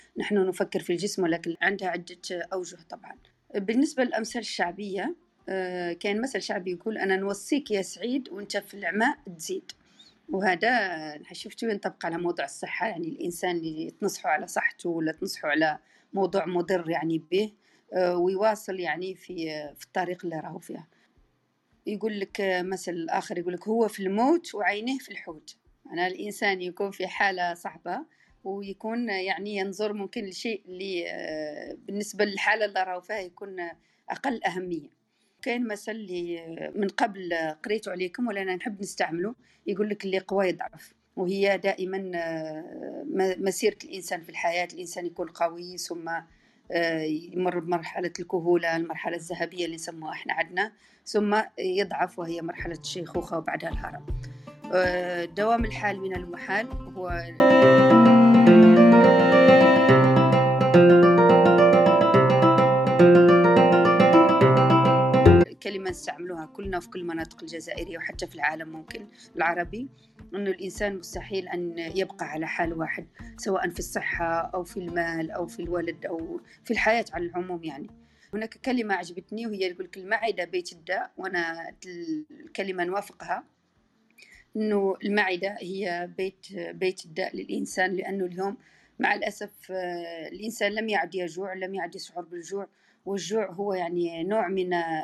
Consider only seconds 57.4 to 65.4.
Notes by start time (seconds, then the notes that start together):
Already playing: C4 D5
57.50 E4
57.62 C3
57.78 C4
57.90 A#3 E4
58.05 C4
58.34 C4
58.46 F3 A3
58.63 F4
58.73 A#3 D5
58.92 A#4
59.00 C4
59.19 F4
59.32 D5
59.48 C4
59.61 E4
59.76 E4
59.89 C3
60.04 C4
60.16 E4
60.32 C4
60.61 C4
60.74 F3
60.90 F4
61.03 D5
61.18 A#4
61.29 C4
61.45 F4
61.58 D5
61.73 C4
61.86 E4
62.01 E4
62.14 C3
62.30 C4
62.42 E4
62.58 C4
62.87 C4
62.99 F3
63.15 F4
63.28 D5
63.44 A#4
63.56 C4
63.72 F4
63.85 D5
64.00 C4
64.13 E4
64.29 E4
64.41 C3
64.57 C4
64.70 E4
64.85 C4
65.14 C4
65.25 F3, djembe tone, djembe bass
65.41 C5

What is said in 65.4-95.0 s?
كلمة نستعملوها كلنا في كل المناطق الجزائرية وحتى في العالم ممكن العربي. أنه الإنسان مستحيل أن يبقى على حال واحد سواء في الصحة أو في المال أو في الولد أو في الحياة على العموم يعني. هناك كلمة عجبتني وهي يقول المعدة بيت الداء وأنا الكلمة نوافقها. إنه المعدة هي بيت بيت الداء للإنسان لأنه اليوم مع الأسف آه، الإنسان لم يعد يجوع لم يعد يشعر بالجوع والجوع هو يعني نوع من